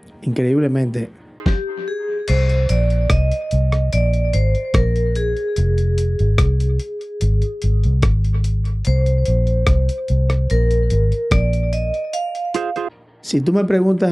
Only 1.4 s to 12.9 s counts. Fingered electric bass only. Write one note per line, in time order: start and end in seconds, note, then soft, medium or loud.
2.29 2.67 C2 loud
2.70 3.08 A#1 medium
3.11 3.31 C2 medium
3.53 3.90 C2 medium
3.94 4.32 A#1 medium
4.34 4.54 G#1 medium
4.75 5.33 A#1 medium
5.58 6.16 F1 loud
6.20 6.38 G#1 medium
6.39 6.78 C2 medium
7.22 7.41 G#1 loud
7.64 7.83 G#1 medium
7.85 8.03 C2 medium
8.03 8.81 G#1 loud
8.87 9.25 C2 loud
9.28 9.66 A#1 medium
9.68 9.88 C2 loud
10.10 10.48 C2 medium
10.51 10.89 A#1 loud
10.92 11.11 G#1 loud
11.32 11.90 A#1 medium